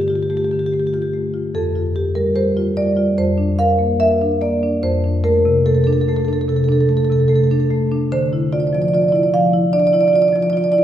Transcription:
0.00 0.23 D3 soft
0.00 0.08 G4 soft
0.08 0.43 F4 soft
0.08 0.15 G4 soft
0.15 0.23 G4 soft
0.23 0.30 G4 medium
0.30 0.64 A3 soft
0.30 0.37 G4 medium
0.37 0.44 G4 medium
0.44 0.51 G4 soft
0.51 0.86 D3 soft
0.51 0.59 G4 soft
0.59 0.66 G4 soft
0.66 0.74 G4 medium
0.73 1.06 A3 soft
0.73 0.80 G4 soft
0.80 0.87 G4 soft
0.87 0.94 G4 soft
0.93 1.26 F4 soft
0.93 1.02 G4 medium
1.02 1.10 G4 soft
1.13 1.47 A3 soft
1.34 1.55 F4 soft
1.55 3.14 F2 medium
1.55 2.13 A4 medium
1.76 2.08 F4 soft
1.96 2.28 G4 medium
2.15 2.48 G3 soft
2.15 2.36 A#4 medium
2.35 2.68 G4 soft
2.35 2.75 C5 medium
2.57 2.89 F4 soft
2.77 3.10 G3 soft
2.77 3.16 D5 medium
2.97 3.18 F4 soft
3.18 4.79 F2 medium
3.18 3.57 C5 medium
3.38 3.71 D4 soft
3.59 3.92 A#4 soft
3.59 3.98 F5 medium
3.79 4.12 A#3 soft
4.00 4.33 A#4 medium
4.00 4.40 E5 medium
4.22 4.54 D4 medium
4.41 4.75 A#3 soft
4.41 4.81 D5 medium
4.63 4.83 D4 soft
4.83 6.43 F2 medium
4.83 5.22 C5 medium
5.04 5.37 D4 soft
5.24 5.57 A3 medium
5.24 5.63 A#4 medium
5.45 5.77 C3 soft
5.66 5.98 A3 medium
5.66 5.75 A4 medium
5.75 5.84 A4 medium
5.84 6.19 D4 medium
5.84 5.93 A4 medium
5.93 6.01 A4 medium
6.01 6.09 A4 medium
6.08 6.40 A3 soft
6.08 6.17 A4 medium
6.17 6.25 A4 medium
6.25 6.60 D4 soft
6.25 6.33 A4 medium
6.33 6.41 A4 medium
6.41 6.49 A4 medium
6.48 6.80 C3 soft
6.48 6.56 A4 medium
6.56 6.64 A4 medium
6.64 6.72 A4 medium
6.69 7.00 D4 medium
6.69 6.81 A4 medium
6.81 6.89 A4 medium
6.89 7.21 A3 soft
6.89 6.97 A4 medium
6.97 7.04 A4 medium
7.04 7.12 A4 medium
7.10 7.41 C3 soft
7.10 7.20 A4 medium
7.20 7.28 A4 medium
7.28 7.61 A3 medium
7.28 7.36 A4 medium
7.36 7.44 A4 medium
7.44 7.51 A4 medium
7.51 7.82 D4 medium
7.51 7.60 A4 medium
7.60 7.65 A4 medium
7.71 8.02 A3 medium
7.92 8.11 D4 medium
8.12 9.69 D3 medium
8.12 8.50 C5 medium
8.33 8.64 E4 soft
8.53 8.84 F4 medium
8.53 8.60 D5 medium
8.60 8.67 D5 medium
8.67 8.74 D5 medium
8.73 9.04 F3 soft
8.73 8.82 D5 medium
8.82 8.88 D5 medium
8.88 8.95 D5 medium
8.94 9.25 F4 medium
8.94 9.01 D5 medium
9.01 9.08 D5 medium
9.08 9.44 E4 medium
9.08 9.16 D5 medium
9.16 9.23 D5 medium
9.23 9.30 D5 medium
9.34 9.65 F3 soft
9.34 9.72 F5 medium
9.53 9.85 E4 soft
9.73 10.05 D4 soft
9.73 9.80 D5 medium
9.80 9.87 D5 medium
9.87 9.94 D5 medium
9.93 10.25 E4 soft
9.93 10.01 D5 medium
10.01 10.08 D5 medium
10.08 10.16 D5 medium
10.13 10.45 F4 soft
10.13 10.22 D5 medium
10.22 10.28 D5 medium
10.28 10.36 D5 medium
10.33 10.65 F3 soft
10.33 10.42 D5 medium
10.42 10.50 D5 medium
10.50 10.83 F4 medium
10.50 10.57 D5 medium
10.57 10.64 D5 medium
10.64 10.72 D5 medium
10.72 10.83 E4 medium
10.72 10.78 D5 medium
10.78 10.83 D5 medium

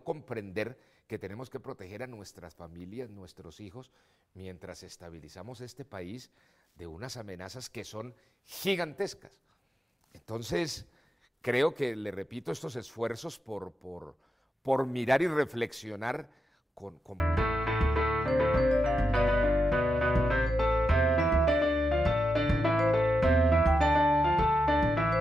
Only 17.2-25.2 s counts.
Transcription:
17.20 17.32 E2 medium
17.20 17.32 D3 medium
17.20 17.32 D4 medium
17.20 17.32 E4 medium
17.37 17.78 A1 medium
17.37 17.61 A2 medium
17.37 17.61 A3 medium
17.37 17.62 A4 medium
17.67 17.91 A2 medium
17.67 17.91 A3 medium
17.67 17.91 A4 medium
17.81 18.49 D2 medium
17.96 18.20 A2 medium
17.96 18.20 A3 medium
17.96 18.20 A4 medium
18.25 18.37 C3 medium
18.25 18.37 C4 medium
18.25 18.38 D4 medium
18.25 18.54 C5 medium
18.40 18.52 A2 medium
18.40 18.52 A3 medium
18.40 18.52 A4 medium
18.54 18.95 A1 medium
18.54 18.78 C3 medium
18.54 18.78 C4 medium
18.54 18.79 D4 medium
18.54 18.71 C5 medium
18.71 18.85 D5 medium
18.84 19.08 C3 medium
18.84 19.08 C4 medium
18.84 19.08 D4 medium
18.84 19.12 F5 loud
18.98 19.66 G1 medium
19.13 19.25 B2 medium
19.13 19.26 B3 medium
19.13 19.26 B4 medium
19.13 20.27 D5 medium
19.28 19.40 B2 medium
19.28 19.40 B3 medium
19.28 19.40 B4 medium
19.43 19.67 D3 medium
19.43 19.67 D4 medium
19.43 19.67 F4 medium
19.72 20.13 D2 medium
19.72 19.96 B2 medium
19.72 19.96 B3 medium
19.72 19.96 B4 medium
20.01 20.25 B2 medium
20.01 20.25 B3 medium
20.01 20.25 B4 medium
20.15 20.83 A1 medium
20.30 20.42 C3 medium
20.30 20.43 C4 medium
20.30 20.43 C5 medium
20.47 20.87 C5 medium
20.59 20.83 A3 medium
20.59 20.83 A4 medium
20.59 20.84 A5 medium
20.89 21.30 E2 medium
20.89 21.13 C3 medium
20.89 21.13 C4 medium
20.89 21.13 C5 medium
20.89 21.17 E5 medium
21.18 21.42 E3 medium
21.18 21.42 E4 medium
21.18 21.42 E5 medium
21.18 21.26 E5 medium
21.32 22.00 D2 loud
21.32 21.47 E5 medium
21.47 21.59 D3 medium
21.47 21.59 D4 loud
21.47 21.60 D5 loud
21.47 22.60 D5 loud
21.61 21.85 D3 medium
21.61 21.86 D4 medium
21.61 21.86 D5 medium
21.91 22.03 F3 medium
21.91 22.03 F4 medium
21.91 22.03 F5 medium
22.05 22.46 A1 medium
22.05 22.30 A3 medium
22.05 22.30 A4 medium
22.05 22.30 A5 medium
22.35 22.59 D3 medium
22.35 22.59 D4 medium
22.35 22.59 D5 medium
22.49 23.17 A1 loud
22.64 22.88 E3 medium
22.64 22.88 E4 medium
22.64 22.88 E5 medium
22.79 23.24 C5 loud
22.93 23.17 A3 medium
22.93 23.17 A4 medium
22.93 23.17 A5 medium
23.22 23.63 E2 medium
23.22 23.46 C3 medium
23.22 23.46 C4 medium
23.22 23.47 C5 medium
23.22 23.68 E5 loud
23.52 23.75 E3 medium
23.52 23.75 E4 medium
23.52 23.76 E5 medium
23.66 24.33 D2 medium
23.66 23.73 G5 loud
23.80 23.92 D3 medium
23.80 23.92 D4 medium
23.80 23.93 D5 medium
23.80 24.79 A5 loud
23.95 24.19 D3 medium
23.95 24.19 D4 medium
23.95 24.19 D5 medium
24.24 24.36 F3 medium
24.24 24.36 F4 medium
24.24 24.36 F5 medium
24.38 24.79 D2 medium
24.38 24.63 A3 medium
24.38 24.63 A4 medium
24.38 24.63 A5 medium
24.67 24.92 D3 medium
24.67 24.92 D4 medium
24.67 24.92 D5 medium
24.82 25.20 A1 medium
24.96 25.20 E3 medium
24.96 25.20 E4 medium
24.96 25.20 E5 medium
25.12 25.20 C5 medium

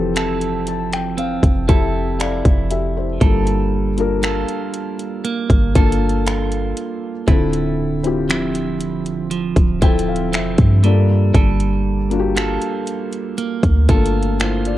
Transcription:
0.00 1.39 F1 loud
0.00 1.49 E3 medium
0.00 3.21 F3 medium
0.00 1.68 C4 medium
0.00 1.69 E4 medium
0.00 0.16 F4 medium
0.00 1.70 G4 medium
0.00 0.17 A4 medium
0.00 1.71 A4 medium
0.16 1.16 C4 medium
0.16 1.68 E4 medium
0.16 1.69 A4 medium
0.16 finger snap medium
0.16 closed hi-hat medium
0.41 closed hi-hat soft
0.67 0.91 A5 medium
0.67 closed hi-hat medium
0.93 1.17 G5 medium
0.93 finger snap medium
0.93 closed hi-hat soft
1.18 1.67 C4 medium
1.18 1.66 F5 medium
1.18 closed hi-hat medium
1.43 1.67 F1 medium
1.43 kick medium
1.43 closed hi-hat soft
1.68 2.42 F1 loud
1.68 3.31 C4 medium
1.68 3.04 C4 medium
1.68 2.18 E4 medium
1.68 2.20 E4 medium
1.68 2.20 G4 medium
1.68 3.21 A4 medium
1.68 2.19 A4 medium
1.68 2.16 E5 medium
1.68 kick loud
1.68 closed hi-hat medium
2.20 3.31 E4 medium
2.20 2.68 A4 medium
2.20 3.18 D5 medium
2.20 2.68 F5 medium
2.20 finger snap loud
2.20 closed hi-hat medium
2.45 3.18 F1 loud
2.45 kick medium
2.45 closed hi-hat soft
2.71 2.95 G4 medium
2.71 2.95 E5 medium
2.71 closed hi-hat medium
2.97 3.45 E4 medium
2.97 3.45 C5 medium
3.21 4.44 G1 loud
3.21 7.28 G3 medium
3.21 3.89 A#3 medium
3.21 3.89 D4 medium
3.21 3.90 F4 medium
3.21 4.24 A4 medium
3.21 3.90 A4 medium
3.21 kick loud
3.21 closed hi-hat medium
3.47 closed hi-hat soft
3.97 5.55 A#3 medium
3.97 5.56 D4 medium
3.97 5.56 F4 medium
3.97 5.57 A#4 medium
3.97 closed hi-hat soft
4.23 5.23 A#3 medium
4.23 5.76 F4 medium
4.23 5.76 A4 medium
4.23 finger snap loud
4.23 closed hi-hat medium
4.49 closed hi-hat soft
4.74 closed hi-hat medium
4.99 closed hi-hat soft
5.25 5.74 A#3 medium
5.25 closed hi-hat medium
5.50 5.74 G1 medium
5.50 kick medium
5.50 closed hi-hat medium
5.75 6.73 G1 loud
5.75 7.11 A#3 medium
5.75 7.38 A#3 medium
5.75 7.11 D4 medium
5.75 6.26 F4 medium
5.75 7.12 F4 medium
5.75 9.27 A4 medium
5.75 7.12 A4 medium
5.75 kick medium
5.75 closed hi-hat medium
5.92 closed hi-hat medium
6.09 closed hi-hat soft
6.26 7.28 F4 medium
6.26 finger snap loud
6.26 closed hi-hat medium
6.52 closed hi-hat soft
6.77 closed hi-hat medium
7.27 9.53 D1 loud
7.27 10.94 D3 medium
7.27 7.95 C4 medium
7.27 7.96 E4 medium
7.27 8.29 E4 medium
7.27 7.96 F4 medium
7.27 7.97 A4 medium
7.27 kick medium
7.27 closed hi-hat medium
7.53 closed hi-hat soft
8.03 9.62 C4 medium
8.03 9.63 E4 medium
8.03 9.63 F4 medium
8.03 9.64 G4 medium
8.03 closed hi-hat soft
8.29 9.30 F3 medium
8.29 9.81 C4 medium
8.29 9.82 E4 medium
8.29 finger snap medium
8.29 closed hi-hat medium
8.55 closed hi-hat medium
8.81 closed hi-hat medium
9.06 closed hi-hat soft
9.31 9.81 F3 medium
9.31 closed hi-hat medium
9.56 9.81 D1 loud
9.56 kick medium
9.56 closed hi-hat soft
9.82 10.35 D1 loud
9.82 10.83 F3 medium
9.82 10.84 C4 medium
9.82 10.31 C4 medium
9.82 10.84 E4 medium
9.82 10.94 E4 medium
9.82 10.84 F4 medium
9.82 10.85 A4 medium
9.82 10.06 G5 medium
9.82 kick medium
9.82 closed hi-hat medium
9.99 closed hi-hat medium
10.08 10.32 F5 medium
10.16 closed hi-hat soft
10.33 10.57 E1 loud
10.33 10.94 C4 medium
10.33 10.81 E5 medium
10.33 finger snap loud
10.33 closed hi-hat medium
10.58 11.32 G2 loud
10.58 kick medium
10.58 closed hi-hat soft
10.83 11.33 G3 medium
10.83 11.97 A#3 medium
10.83 11.97 D4 medium
10.83 11.98 F4 medium
10.83 11.98 A4 loud
10.83 11.32 D5 medium
10.83 closed hi-hat medium
11.34 12.58 G1 loud
11.34 14.77 G3 medium
11.34 12.37 A4 medium
11.34 kick loud
11.34 closed hi-hat medium
11.60 closed hi-hat soft
12.10 13.69 A#3 medium
12.10 13.69 D4 medium
12.10 13.70 F4 medium
12.10 12.19 F#4 medium
12.10 closed hi-hat soft
12.20 13.74 G4 medium
12.36 13.37 A#3 medium
12.36 13.89 F4 medium
12.36 13.90 A4 medium
12.36 finger snap loud
12.36 closed hi-hat medium
12.62 closed hi-hat medium
12.87 closed hi-hat medium
13.13 closed hi-hat soft
13.38 13.88 A#3 medium
13.38 closed hi-hat medium
13.63 13.88 D2 medium
13.63 kick medium
13.63 closed hi-hat soft
13.88 14.77 G1 loud
13.88 13.95 A3 medium
13.88 14.77 A#3 medium
13.88 14.77 D4 medium
13.88 14.40 F4 medium
13.88 14.77 A4 medium
13.88 14.41 A4 medium
13.88 kick loud
13.88 closed hi-hat medium
13.95 14.77 A#3 medium
14.06 closed hi-hat medium
14.23 closed hi-hat soft
14.40 14.65 E4 medium
14.40 14.77 F4 medium
14.40 14.64 C5 medium
14.40 finger snap loud
14.40 closed hi-hat medium
14.65 14.77 F4 medium
14.65 14.77 D5 medium
14.65 closed hi-hat soft

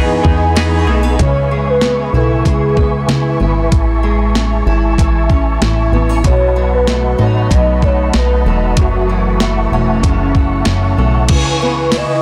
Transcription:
0.00 0.21 F#2 medium
0.00 0.24 E3 medium
0.00 1.19 E3 medium
0.00 0.23 B3 medium
0.00 0.25 B3 medium
0.00 0.24 D#4 medium
0.00 0.54 D#4 medium
0.00 0.22 G#4 medium
0.00 1.15 G#4 medium
0.00 1.15 D#5 medium
0.00 0.88 G#5 loud
0.00 1.15 G#5 medium
0.00 1.15 B5 medium
0.00 0.78 C#6 medium
0.24 0.88 E2 medium
0.24 0.87 B3 medium
0.24 0.56 B3 soft
0.24 0.57 D#4 medium
0.24 0.56 G#4 medium
0.24 kick medium
0.55 0.88 E3 medium
0.55 0.88 B3 medium
0.55 1.25 D#4 medium
0.55 0.88 D#4 medium
0.55 0.86 G#4 medium
0.55 snare loud
0.55 ride medium
0.55 tambourine medium
0.79 1.47 C#6 medium
0.86 1.17 B1 medium
0.86 1.03 A3 medium
0.86 1.20 D#4 medium
0.86 1.19 G#4 medium
0.90 1.21 B3 medium
1.03 1.25 B3 medium
1.18 2.10 C#2 loud
1.18 3.72 C#3 medium
1.18 3.69 B4 medium
1.18 1.71 C#5 loud
1.18 6.20 E5 medium
1.18 6.21 G#5 soft
1.18 6.21 C#6 medium
1.18 kick loud
1.18 closed hi-hat medium
1.51 2.45 G#3 medium
1.69 2.18 B4 medium
1.81 2.76 B3 medium
1.81 snare medium
1.81 closed hi-hat soft
2.13 2.43 B1 medium
2.13 3.09 E4 medium
2.13 2.49 A4 medium
2.45 3.05 C#2 medium
2.45 4.03 G#3 medium
2.45 3.41 G#4 medium
2.45 kick medium
2.45 closed hi-hat medium
2.77 3.39 B3 soft
2.77 kick medium
3.08 3.38 C#2 medium
3.08 4.66 E4 medium
3.08 snare loud
3.08 closed hi-hat medium
3.40 3.70 G#1 medium
3.40 3.78 B3 soft
3.72 4.63 A1 medium
3.72 11.26 A5 medium
3.72 kick loud
3.72 closed hi-hat medium
4.03 6.31 G#3 medium
4.35 5.29 C#4 medium
4.35 snare medium
4.35 closed hi-hat soft
4.66 4.96 G#1 medium
4.66 5.61 E4 medium
4.98 5.58 A1 loud
4.98 6.24 E3 medium
4.98 kick medium
4.98 closed hi-hat medium
5.30 5.93 C#4 soft
5.30 kick medium
5.61 5.91 A1 medium
5.61 6.31 E4 medium
5.61 snare medium
5.61 closed hi-hat medium
5.92 6.22 A1 medium
5.92 6.09 B3 medium
6.09 6.31 C#4 soft
6.24 7.15 B1 loud
6.24 8.77 B2 medium
6.24 6.75 C#5 medium
6.24 8.74 D#5 medium
6.24 11.26 F#5 medium
6.24 8.74 B5 medium
6.24 kick loud
6.24 closed hi-hat medium
6.56 7.50 F#3 medium
6.73 7.23 B4 medium
6.87 7.82 A3 medium
6.87 snare loud
6.87 closed hi-hat medium
7.18 7.49 A1 medium
7.18 8.13 D#4 medium
7.18 7.54 C#5 medium
7.50 8.11 B1 loud
7.50 9.09 F#3 medium
7.50 7.86 D#5 loud
7.50 kick medium
7.50 closed hi-hat medium
7.82 8.46 A3 medium
7.82 8.19 C#5 medium
7.82 kick medium
8.13 8.44 B1 medium
8.13 8.83 D#4 medium
8.13 8.63 B4 medium
8.13 snare loud
8.13 closed hi-hat medium
8.45 8.75 E1 medium
8.45 9.41 A3 medium
8.77 9.68 F#1 medium
8.77 11.30 F#2 medium
8.77 11.27 E5 medium
8.77 11.28 C#6 medium
8.77 kick loud
8.77 closed hi-hat medium
9.09 12.21 E3 soft
9.40 10.35 A3 medium
9.40 snare medium
9.40 closed hi-hat medium
9.71 10.01 E1 medium
9.71 10.67 C#4 medium
10.03 10.63 F#1 medium
10.03 11.30 C#3 medium
10.03 kick medium
10.03 closed hi-hat medium
10.35 10.97 A3 soft
10.35 kick medium
10.65 10.96 F#1 medium
10.65 11.65 C#4 medium
10.65 snare medium
10.65 closed hi-hat medium
10.97 11.28 B1 medium
10.97 11.36 A3 medium
11.29 12.04 C#2 loud
11.29 12.21 C#3 medium
11.29 12.21 E4 medium
11.29 12.21 B4 medium
11.29 12.21 G#5 medium
11.29 12.21 C#6 medium
11.29 kick loud
11.29 crash loud
11.29 ride medium
11.40 12.21 G#5 medium
11.62 12.21 B3 medium
11.62 11.98 B4 loud
11.92 12.21 E4 medium
11.92 snare loud
11.92 ride medium
11.92 tambourine medium
11.97 12.21 D#5 loud

